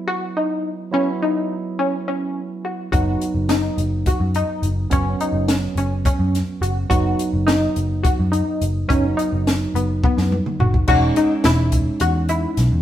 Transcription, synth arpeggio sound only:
0.07 0.24 F#4 medium
0.37 0.69 D#4 medium
0.94 1.10 C#4 medium
1.22 1.55 D#4 medium
1.79 1.95 C#4 medium
2.08 2.40 C#4 medium
2.65 2.81 F#4 medium
2.92 3.25 F#4 medium
3.49 3.82 D#4 medium
4.07 4.23 F#4 medium
4.36 4.68 D#4 medium
4.92 5.09 C#4 medium
5.21 5.53 D#4 medium
5.78 5.94 C#4 medium
6.06 6.38 C#4 medium
6.62 6.78 F#4 medium
6.90 7.22 F#4 medium
7.47 7.79 D#4 medium
8.03 8.20 F#4 medium
8.32 8.64 D#4 medium
8.89 9.05 C#4 medium
9.17 9.50 D#4 medium
9.75 9.91 B3 medium
10.04 10.36 B3 medium
10.60 10.76 F#4 medium
10.88 11.05 F#4 loud
11.17 11.33 D#4 medium
11.45 11.77 E4 medium
12.01 12.17 F#4 medium
12.29 12.62 E4 medium

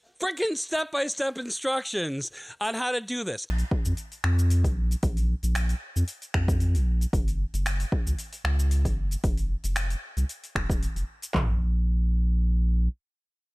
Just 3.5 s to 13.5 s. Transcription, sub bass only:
3.50 3.64 A#1 loud
3.86 3.93 F2 medium
4.24 4.66 F2 loud
4.64 4.95 A#1 loud
5.03 5.35 A#1 loud
5.43 5.74 A#1 loud
5.96 6.04 F2 medium
6.34 6.76 F2 loud
6.75 7.06 A#1 medium
7.13 7.45 F#1 loud
7.54 7.85 F#1 loud
8.06 8.14 C#2 medium
8.44 8.86 C#2 loud
8.85 9.16 F#1 medium
9.24 9.55 F1 loud
9.64 9.95 F1 loud
10.17 10.25 C2 medium
10.55 10.87 D#1 loud
10.96 11.03 F1 medium
11.34 12.88 A#1 medium

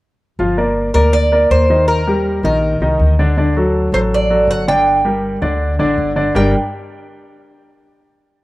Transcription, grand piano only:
0.39 0.54 F3 medium
0.39 0.54 F4 medium
0.39 0.55 F5 medium
0.57 0.88 A#3 medium
0.57 0.88 A#4 medium
0.57 0.88 D5 medium
0.95 1.25 A#3 medium
0.95 1.26 A#4 medium
0.95 1.26 D5 medium
1.32 1.63 A#3 medium
1.32 1.63 A#4 medium
1.32 1.63 D5 medium
1.70 2.00 D#3 medium
1.70 2.00 D#4 medium
1.70 2.01 D#5 medium
2.07 2.38 G3 medium
2.07 2.38 G4 medium
2.07 2.38 A#4 medium
2.44 2.75 D#3 medium
2.44 2.75 D#4 medium
2.44 2.75 D#5 medium
2.82 3.12 D#3 medium
2.82 3.12 D#4 medium
2.82 3.12 D#5 medium
3.19 3.34 D3 medium
3.19 3.34 D4 medium
3.19 3.34 D5 medium
3.37 3.53 D3 medium
3.37 3.53 D4 medium
3.37 3.53 D5 medium
3.57 3.87 F#3 medium
3.57 3.87 F#4 medium
3.57 3.87 A4 medium
3.93 4.24 F#3 medium
3.93 4.24 F#4 medium
3.93 4.24 A4 medium
4.30 4.61 F#3 medium
4.30 4.61 F#4 medium
4.30 4.61 A4 medium
4.68 4.98 D3 medium
4.68 4.98 D4 medium
4.68 4.99 D5 medium
5.04 5.35 G3 medium
5.04 5.35 G4 medium
5.04 5.36 A#4 medium
5.41 5.72 D3 medium
5.41 5.73 D4 medium
5.41 5.73 D5 medium
5.79 6.10 D3 medium
5.79 6.10 D4 medium
5.79 6.10 D5 medium
6.16 6.32 D3 medium
6.16 6.32 D4 medium
6.16 6.32 D5 medium
6.35 6.52 G3 medium
6.35 6.52 D4 medium
6.35 6.53 G4 medium
6.35 6.53 A#4 medium
6.35 6.53 D5 medium
6.35 6.53 G5 loud

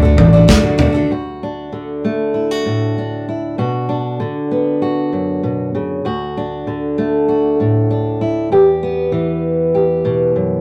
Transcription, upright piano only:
0.00 0.15 D4 medium
0.00 0.34 F#4 medium
0.00 0.64 A4 medium
0.17 0.47 D4 medium
0.33 0.95 D5 medium
0.48 0.76 D4 medium
0.63 1.10 F#4 medium
0.78 1.10 D4 medium
0.94 1.10 A4 medium

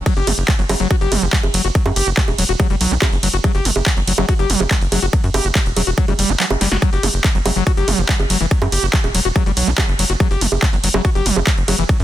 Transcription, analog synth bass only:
0.17 0.23 F#1 medium
0.27 0.33 F#1 loud
0.38 0.44 F#1 medium
0.59 0.65 G1 medium
0.69 0.76 F#1 loud
0.80 0.86 F#1 medium
1.01 1.07 F#1 medium
1.12 1.18 F#1 loud
1.22 1.28 F#1 medium
1.43 1.50 F#1 medium
1.54 1.60 F#1 loud
1.65 1.71 F#1 loud
1.86 1.92 F#2 medium
1.96 2.02 F#1 loud
2.07 2.13 F#1 loud
2.28 2.34 E1 medium
2.38 2.45 E1 loud
2.49 2.55 E1 medium
2.70 2.76 F#1 medium
2.81 2.87 B1 loud
2.91 2.97 B1 medium
3.12 3.19 F#1 medium
3.23 3.29 F#1 loud
3.34 3.40 F#1 loud
3.55 3.61 F#1 medium
3.65 3.71 F#1 loud
3.76 3.82 F#1 medium
3.97 4.03 G1 medium
4.08 4.14 F#1 loud
4.18 4.24 F#1 medium
4.39 4.45 F#1 medium
4.50 4.56 F#1 loud
4.60 4.66 F#1 medium
4.81 4.88 F#1 medium
4.92 4.98 F#1 loud
5.03 5.09 F#1 medium
5.24 5.30 F#2 medium
5.34 5.40 F#1 loud
5.45 5.51 F#1 medium
5.66 5.72 E1 medium
5.77 5.83 E1 loud
5.87 5.93 E1 loud
6.08 6.14 F#1 medium
6.19 6.25 F#1 loud
6.29 6.35 F#1 loud
6.51 6.57 F#1 medium
6.61 6.67 F#1 loud
6.72 6.78 F#1 medium
6.93 6.99 F#1 medium
7.03 7.09 F#1 loud
7.14 7.20 F#1 medium
7.35 7.41 G1 medium
7.46 7.52 F#1 loud
7.56 7.62 F#1 loud
7.77 7.83 F#1 medium
7.88 7.94 F#1 loud
7.98 8.05 F#1 medium
8.20 8.26 F#1 medium
8.30 8.36 F#1 loud
8.41 8.47 F#1 loud
8.62 8.68 F#2 medium
8.72 8.78 F#1 loud
8.83 8.89 F#1 medium
9.04 9.10 E1 medium
9.15 9.21 E1 loud
9.25 9.31 E1 loud
9.46 9.52 F#1 medium
9.57 9.63 B1 loud
9.67 9.74 B1 medium
9.89 9.95 F#1 medium
9.99 10.05 F#1 loud
10.10 10.16 F#1 medium
10.31 10.37 F#1 medium
10.41 10.47 F#1 loud
10.52 10.58 F#1 loud
10.73 10.79 G1 medium
10.84 10.90 F#1 loud
10.94 11.00 F#1 loud
11.15 11.21 F#1 medium
11.26 11.32 F#1 loud
11.36 11.43 F#1 loud
11.58 11.64 F#1 medium
11.68 11.74 F#1 loud
11.79 11.85 F#1 medium
12.00 12.04 F#2 medium

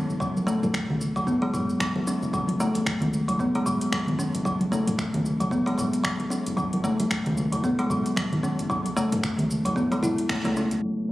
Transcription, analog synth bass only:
0.09 0.43 F#1 loud
0.47 0.59 F#1 medium
0.89 1.09 C#2 loud
1.16 1.50 F#1 loud
1.53 1.66 F#1 medium
1.95 2.04 F#1 medium
2.22 2.56 F#1 loud
2.60 2.72 F#1 loud
3.02 3.22 C#2 loud
3.28 3.62 F#1 loud
3.66 3.78 F#1 medium
4.08 4.16 F#1 medium
4.34 4.68 F#1 loud
4.72 4.84 F#1 loud
5.14 5.34 C#2 loud
5.41 5.74 F#1 loud
5.78 5.90 F#1 medium
6.20 6.29 F#1 medium
6.47 6.81 F#1 loud
6.84 6.96 F#1 loud
7.26 7.46 C#2 loud
7.53 7.87 F#1 medium
7.91 8.03 F#1 medium
8.33 8.41 F#1 medium
8.60 8.93 F#1 loud
8.97 9.09 F#1 loud
9.39 9.59 C#2 loud
9.66 9.99 F#1 loud
10.04 10.15 F#1 loud
10.45 10.65 C#2 medium
10.72 10.80 F#1 medium
10.83 11.12 F#1 medium

